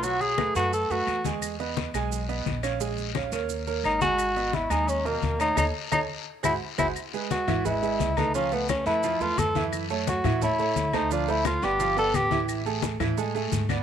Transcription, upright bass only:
\new Staff \with { instrumentName = "Upright bass" } { \clef bass \time 4/4 \key gis \minor \tempo 4 = 174 b,,4. fis,4 fis,8 e,4~ | e,4. b,,4. ais,,4~ | ais,,4. dis,4. gis,,4~ | gis,,4. dis,4. dis,4 |
dis,8 r8 dis,8 r4 gis,,8 r8 gis,,8 | \key cis \minor r4. gis,,4. cis,4~ | cis,4. eis,4 e,8 fis,4~ | fis,4. a,4. d,4~ |
d,4. g,,4. a,,4~ | a,,4. a,4. gis,4 | }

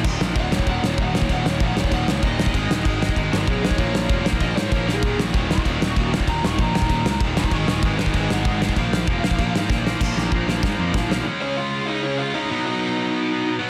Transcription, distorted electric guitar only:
\new Staff \with { instrumentName = "Distorted electric guitar" } { \clef bass \time 4/4 \key ees \minor \tempo 4 = 193 <ees, bes, ees>4 <ees, bes, ees>8 <ees, bes, ees>8 <ees, bes, ees>4 <ees, bes, ees>8 <ees, bes, ees>8 | <ees, bes, ees>4 <ees, bes, ees>8 <ees, bes, ees>8 <ees, bes, ees>4 <ees, bes, ees>8 <ees, bes, ees>8 | <aes, ees aes>4 <aes, ees aes>8 <aes, ees aes>8 <aes, ees aes>4 <aes, ees aes>8 <aes, ees aes>8 | <bes, f bes>4 <bes, f bes>8 <bes, f bes>8 <bes, f bes>4 <bes, f bes>8 <bes, f bes>8 |
<ees, bes, ees>4 <ees, bes, ees>8 <ees, bes, ees>8 <ees, bes, ees>4 <ees, bes, ees>8 <ees, bes, ees>8 | <ees, bes, ees>4 <ees, bes, ees>8 <ees, bes, ees>8 <ees, bes, ees>4 <ees, bes, ees>8 <ees, bes, ees>8 | <aes, ees aes>4 <aes, ees aes>8 <aes, ees aes>8 <aes, ees aes>4 <aes, ees aes>8 <aes, ees aes>8 | <bes, f bes>4 <bes, f bes>8 <bes, f bes>8 <bes, f bes>4 <bes, f bes>8 <bes, f bes>8 |
<bes, f bes>8 <bes, f bes>8 <bes, f bes>8 <bes, f bes>8 <bes, f bes>8 <bes, f bes>8 <bes, f bes>8 <bes, f bes>8 | <des aes des'>2.~ <des aes des'>8 <des aes des'>8 | <b, fis b>2.~ <b, fis b>8 <b, fis b>8 | }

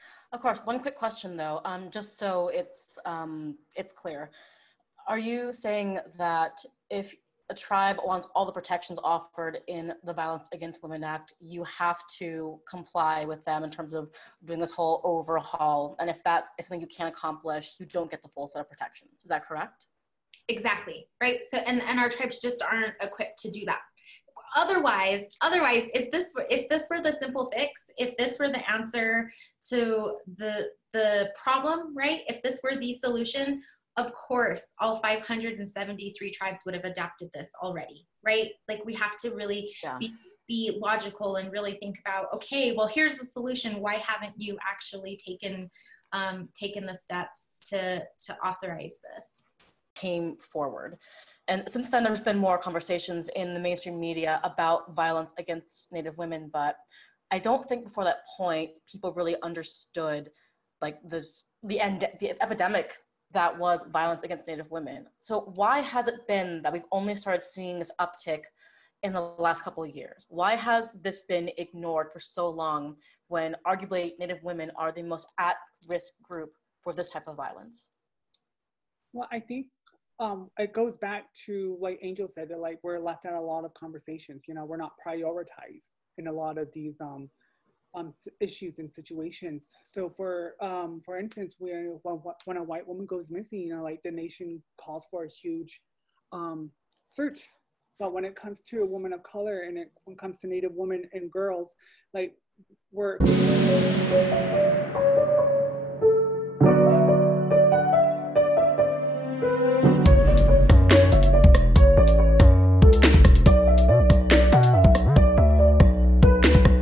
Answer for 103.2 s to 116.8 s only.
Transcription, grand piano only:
\new Staff \with { instrumentName = "Grand piano" } { \time 4/4 \key fis \minor \tempo 4 = 141 cis''8 d''8 cis''4 cis''8 e''8 d''8 r8 | cis''8 d''8 cis''4 r8 a'4. | d''8 e''8 d''4 d''8 fis''8 e''8 r8 | d''8 e''8 d''4 r8 b'4. |
cis''8 d''8 cis''4 cis''8 e''8 d''8 r8 | cis''8 d''8 cis''4 r8 a'4. | d''8 e''8 d''4 d''8 fis''8 e''8 r8 | d''8 e''8 d''4 r8 b'4. | }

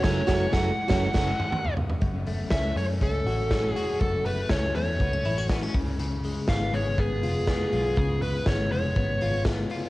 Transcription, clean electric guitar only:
\new Staff \with { instrumentName = "Clean electric guitar" } { \time 4/4 \key fis \minor \tempo 4 = 121 r1 | fis,8 a8 cis'8 a8 cis'8 fis'8 cis'8 fis'8 | fis,8 a8 cis'8 a8 b16 cis'16 e'16 fis'16 b16 cis'16 cis8 | cis8 gis8 b8 gis8 b8 eis'8 b8 eis'8 |
cis8 gis8 b8 gis8 b8 eis'8 b8 eis'8 | }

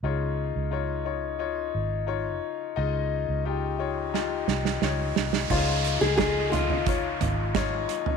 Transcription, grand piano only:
<<
  \new Staff \with { instrumentName = "Grand piano" } { \time 4/4 \key des \lydian \tempo 4 = 88 <ees' f' des''>8. r16 <ees' f' des''>8 <ees' f' des''>8 <ees' f' des''>8. r16 <ees' f' des''>8. r16 | <ees' f' ees''>8. r16 <ees' f' g'>8 <ees' f' des''>8 <ees' f' g'>8. r16 <ees' f' des''>8. r16 | <ees' f' des''>8. r16 <ees' f' ees''>8. r16 <ees' f' des''>8. r16 <ees' f' des''>8. r16 | }
  \new Staff \with { instrumentName = "Grand piano" } { \clef bass \time 4/4 \key des \lydian des4. r2 r8 | des4. r2 r8 | des4. r2 r8 | }
>>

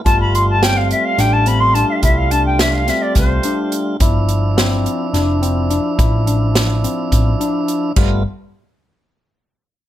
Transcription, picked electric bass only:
\new Staff \with { instrumentName = "Picked electric bass" } { \clef bass \time 7/8 \key d \dorian \tempo 4 = 106 g,,2 a,,4. | c,2 c,8 r4 | g,,2 f,,4. | a,,2 a,,8 r4 |
g,,8 r2. | }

